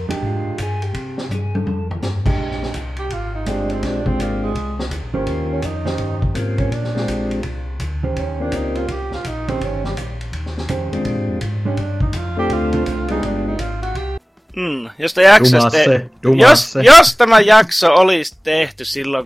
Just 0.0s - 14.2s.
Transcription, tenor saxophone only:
2.99 3.14 G4 medium
3.13 3.35 F4 medium
3.35 3.51 D#4 medium
3.49 3.73 D4 medium
3.72 3.86 C4 medium
3.84 4.08 D4 medium
4.07 4.23 C4 medium
4.21 4.43 A#3 medium
4.43 4.76 G#3 medium
5.52 5.66 C#4 medium
5.65 6.23 D#4 loud
6.58 6.74 C#4 medium
6.73 7.31 D4 medium
8.18 8.43 C#4 medium
8.41 8.57 D4 medium
8.55 8.78 D#4 medium
8.76 8.93 F4 medium
8.91 9.13 G4 medium
9.14 9.29 F4 medium
9.27 9.50 D#4 medium
9.49 9.65 C4 loud
9.64 9.84 C#4 medium
9.85 9.92 G3 medium
11.65 11.81 C#4 medium
11.79 12.01 D4 medium
12.02 12.18 D#4 medium
12.16 12.38 F4 medium
12.38 12.54 G4 loud
12.53 13.11 F4 medium
13.11 13.26 D#4 loud
13.25 13.47 D4 medium
13.48 13.61 D#4 medium
13.60 13.82 F4 medium
13.82 13.98 F#4 medium
13.97 14.18 G4 medium

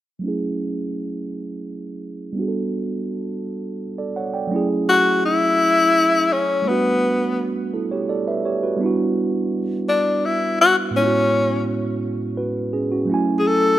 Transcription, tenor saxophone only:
4.89 5.21 F#4 medium
5.25 6.34 E4 loud
6.32 6.70 C#4 medium
6.68 7.47 B3 medium
9.89 10.26 D4 medium
10.25 10.59 E4 medium
10.61 10.76 F#4 medium
10.96 11.71 C#4 medium
13.39 13.49 G#4 medium
13.47 13.79 A4 medium

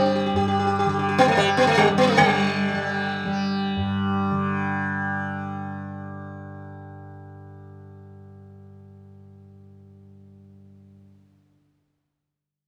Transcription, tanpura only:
0.00 0.33 G2 medium
0.00 0.85 D3 medium
0.00 1.38 G3 medium
0.34 3.76 G2 medium
0.85 2.19 D3 medium
1.38 1.90 G3 medium
1.90 2.73 G3 medium
2.19 4.31 D3 medium
2.73 3.25 G3 medium
3.25 9.79 G3 medium
3.76 10.91 G2 medium
4.31 11.46 D3 medium

